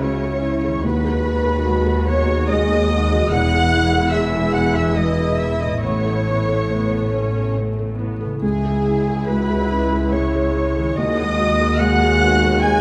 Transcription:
Already playing: C#2 C#3 G#3 C#4 E4 G#4 E5
0.01 G#3 F#4 C#5 C#6
0.24 G#4
0.42 E4
0.64 D#3 G#4
0.71 G#3
0.76 B3
0.80 D#4 F#4
0.84 D#2 G#3 F#4 B4 B5
1.04 G#4
1.25 F#4
1.45 G#4
1.67 G#3
1.87 G#4
2.07 B3 C#5 C#6
2.28 G#4
2.48 G#3 G#4 D#5 D#6
2.70 G#4
2.90 F#4
3.12 E3 G#4
3.17 G#3
3.22 B3
3.26 E1 E4
3.30 E2 E4 F#5 F#6
3.54 G#4
3.74 E4
3.94 G#4
4.11 G#4 E5 E6
4.15 G#3
4.35 G#4
4.53 B3 F#5 F#6
4.74 G#4 E5 E6
4.96 G#3 B4 D#5 D#6
5.20 G#4
5.37 E5 E6
5.42 E4
5.60 A2 G#4 D#5 D#6
5.68 A3
5.73 B3
5.77 A2 E4 C#6
5.81 A1 B3 A4 C#5
6.05 A4
6.27 E4
6.48 A4
6.68 A3 B3
6.93 A4
7.12 B3 C#4
7.36 A4
7.55 A3
7.79 A4
7.98 B3 E4
8.21 A4
8.25 C#3
8.29 G#3
8.34 C#4
8.38 E4 G#4 G#5
8.42 C#2 G#3 E4 G#4
8.64 G#4
8.87 E4
9.08 G#4
9.26 G#3 F#4 B4 B5
9.50 G#4
9.71 C#4 E4
9.93 G#4
10.12 G#3 C#5 C#6
10.35 G#4
10.55 E4
10.76 D#3 G#4
10.83 G#3
10.88 B3
10.92 F#4 D#5
10.96 D#2 D#4 F#4 D#5 D#6
11.20 G#4
11.37 F#4
11.61 G#4
11.78 G#3 G#4 F#5 F#6
12.02 G#4
12.23 B3
12.44 G#4
12.61 G#3 G#4 G#5 G#6

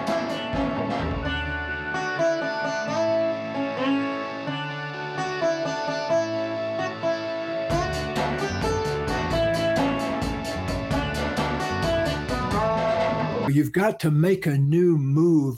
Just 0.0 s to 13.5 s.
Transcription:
Already playing: A2 E3 A3 C#4 E4 A4
0.06 A3 E4, snare, closed hi-hat
0.29 C#4 D4, closed hi-hat
0.53 A3 C#4, kick, snare
0.64 high tom
0.75 A2 C#4, mid tom
0.89 snare
0.98 A1 A4, floor tom
1.11 kick
1.21 D3 D4 F#4 A4 D5 F#5
1.45 D4
1.68 F#4
1.92 D4 F#4
2.15 A4
2.19 E4
2.38 D4 F#4
2.61 D4
2.84 A2 E4 C#5 E5 A5
3.08 C#4
3.31 E4
3.54 C#4
3.77 C#4 A4
3.99 E4
4.23 C#4
4.46 D3 D4 D5 F#5 A5
4.70 D4
4.93 F#4
5.15 D4 F#4
5.39 E4 A4
5.63 D4 F#4
5.86 D4
6.08 A2 E4 C#5 E5
6.33 C#4
6.55 E4
6.78 C#4 F#4
7.01 E4 A4
7.24 E4
7.48 C#4
7.69 D2 D3 F#4 D5 F#5, kick, closed hi-hat
7.93 D4, closed hi-hat
8.15 D2 F#4, snare, closed hi-hat
8.38 D4 G4, closed hi-hat
8.49 F#2
8.61 A4, kick, closed hi-hat
8.83 D2 F#4, closed hi-hat
9.06 D4, kick, snare, closed hi-hat
9.10 F#4
9.19 E2
9.29 A1 A2 E4 C#5 E5, kick, closed hi-hat
9.52 C#4 E4, closed hi-hat
9.74 A1 C#4 E4, snare, closed hi-hat
9.98 C#4, snare, closed hi-hat
10.10 A2
10.21 A4, kick, closed hi-hat
10.44 E4, closed hi-hat
10.56 F#2
10.68 C#4, kick, closed hi-hat
10.90 D2 D3 D4 A4 D5 F#5, kick, closed hi-hat
11.14 D4, snare, closed hi-hat
11.36 D2 F#4, snare, closed hi-hat
11.60 D4 F#4, closed hi-hat
11.71 F#2
11.82 E4 A4, kick, closed hi-hat
12.05 D2 D4 F#4, closed hi-hat
12.28 B3 D4, kick, closed hi-hat
12.40 B1
12.51 A1 A2 A3 C#5 E5, kick, closed hi-hat
12.73 C#4, snare
12.87 snare
12.97 A1 E4, snare
13.08 high tom
13.19 C#4, high tom
13.27 G3
13.32 A2, mid tom
13.42 A4, mid tom

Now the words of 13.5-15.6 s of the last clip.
you've got to make a new move